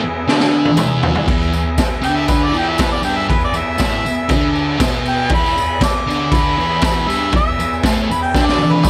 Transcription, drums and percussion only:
0.29 snare
0.40 snare
0.65 high tom
0.77 mid tom, tambourine
1.03 floor tom
1.15 floor tom
1.28 kick, crash
1.41 tambourine
1.53 tambourine
1.78 kick, snare, tambourine, crash
2.04 tambourine
2.28 kick, tambourine, crash
2.54 tambourine
2.78 kick, snare, tambourine, crash
3.03 tambourine
3.30 kick, crash
3.41 tambourine
3.54 tambourine
3.78 kick, snare, tambourine, crash
4.06 tambourine
4.29 kick, tambourine, crash
4.56 tambourine
4.80 kick, snare, tambourine, crash
5.06 tambourine
5.29 kick, crash
5.46 tambourine
5.58 tambourine
5.81 kick, snare, tambourine, crash
6.10 tambourine
6.32 kick, tambourine, crash
6.60 tambourine
6.81 kick, snare, tambourine, crash
7.10 tambourine
7.32 kick, crash
7.37 tambourine
7.60 tambourine
7.73 tambourine
7.83 kick, snare, tambourine, crash
8.11 tambourine
8.35 kick, snare, tambourine
8.49 snare, tambourine
8.58 high tom, tambourine
8.71 high tom
8.83 kick, mid tom, tambourine

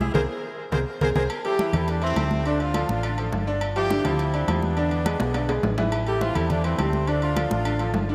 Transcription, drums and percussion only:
0.01 high conga
0.15 low conga, high timbale
0.72 low conga, high timbale
1.01 low conga, high timbale
1.16 low conga, high timbale
1.30 high conga, low agogo
1.45 high conga, low agogo
1.59 high conga, low timbale
1.73 high conga, low conga, low agogo
1.88 high conga, low agogo
2.02 high conga, low agogo
2.16 high conga, low timbale, low agogo
2.31 high conga
2.45 high conga, low agogo
2.60 high conga, low agogo
2.74 high conga, low timbale, low agogo
2.89 high conga
3.03 high conga, low agogo
3.18 high conga, low agogo
3.32 high conga, low timbale
3.61 high conga, low agogo
3.76 high conga, low agogo
3.90 high conga, low timbale
4.05 high conga, low conga, low agogo
4.19 high conga, low agogo
4.34 high conga, low agogo
4.48 high conga, low timbale, low agogo
4.62 high conga
4.77 high conga, low agogo
4.91 high conga, low agogo
5.06 high conga, low timbale, low agogo
5.20 high conga, high timbale
5.34 high conga, high timbale, low agogo
5.49 high conga, high timbale, low agogo
5.63 high conga, low timbale
5.78 high conga, low timbale
5.92 high conga, low agogo
6.07 high conga, low agogo
6.21 high conga, low timbale
6.35 high conga, low conga, low agogo
6.50 high conga, low conga, low agogo
6.64 high conga, low agogo
6.79 high conga, low timbale, low agogo
6.93 high conga
7.07 high conga, low agogo
7.22 high conga, low agogo
7.36 high conga, low timbale, low agogo
7.51 high conga
7.65 high conga, low agogo
7.79 high conga, low agogo
7.94 high conga, low timbale

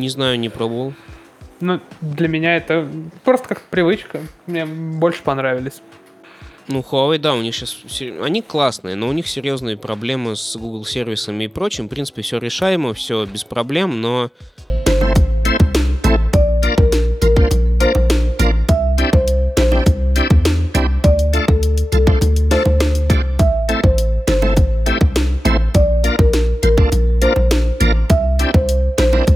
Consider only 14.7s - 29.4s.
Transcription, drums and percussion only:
14.86 snare, closed hi-hat, high bongo, low bongo
15.01 high bongo
15.15 kick, closed hi-hat, high bongo
15.45 closed hi-hat
15.60 kick, high bongo
15.75 snare, closed hi-hat
16.04 closed hi-hat, low bongo
16.33 kick, closed hi-hat, high bongo
16.63 closed hi-hat
16.78 kick, high bongo
16.92 snare, closed hi-hat
17.22 closed hi-hat, high bongo, low bongo
17.36 kick, high bongo
17.51 closed hi-hat, high bongo
17.80 closed hi-hat
17.95 high bongo
18.10 snare, closed hi-hat
18.39 closed hi-hat, low bongo
18.69 kick, closed hi-hat, high bongo
18.98 closed hi-hat
19.13 kick, high bongo
19.28 closed hi-hat
19.57 snare, closed hi-hat, high bongo, low bongo
19.72 high bongo
19.86 kick, closed hi-hat, high bongo
20.16 closed hi-hat
20.30 kick, high bongo
20.45 snare, closed hi-hat
20.75 closed hi-hat, low bongo
21.04 kick, closed hi-hat, high bongo
21.19 closed hi-hat
21.34 closed hi-hat
21.48 kick, high bongo
21.63 closed hi-hat
21.78 closed hi-hat
21.92 closed hi-hat, high bongo, low bongo
22.07 kick, high bongo
22.21 closed hi-hat, high bongo
22.36 closed hi-hat
22.51 snare, closed hi-hat
22.65 high bongo
22.80 cross-stick, snare, closed hi-hat
22.95 closed hi-hat
23.10 kick, closed hi-hat, low bongo
23.39 kick, closed hi-hat, high bongo
23.69 closed hi-hat
23.84 kick, high bongo
23.98 closed hi-hat
24.27 snare, closed hi-hat, high bongo, low bongo
24.42 high bongo
24.57 kick, closed hi-hat, high bongo
24.86 closed hi-hat
25.01 kick, high bongo
25.16 snare, closed hi-hat
25.45 closed hi-hat, low bongo
25.74 kick, closed hi-hat, high bongo
26.04 closed hi-hat
26.19 kick, high bongo
26.33 snare, closed hi-hat
26.63 closed hi-hat, high bongo, low bongo
26.77 kick, high bongo
26.92 closed hi-hat, high bongo
27.22 closed hi-hat
27.36 high bongo
27.51 snare, closed hi-hat
27.80 closed hi-hat, low bongo
28.10 kick, closed hi-hat, high bongo
28.39 closed hi-hat
28.54 kick, high bongo
28.69 closed hi-hat
28.98 snare, closed hi-hat, high bongo, low bongo
29.13 high bongo
29.27 kick, closed hi-hat, high bongo

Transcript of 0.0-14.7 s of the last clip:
Не знаю, не пробовал. Ну, для меня это просто как привычка. Мне больше понравились. Ну, Huawei, да, у них сейчас... Они классные, но у них серьезные проблемы с Google сервисами и прочим. В принципе, все решаемо, все без проблем, но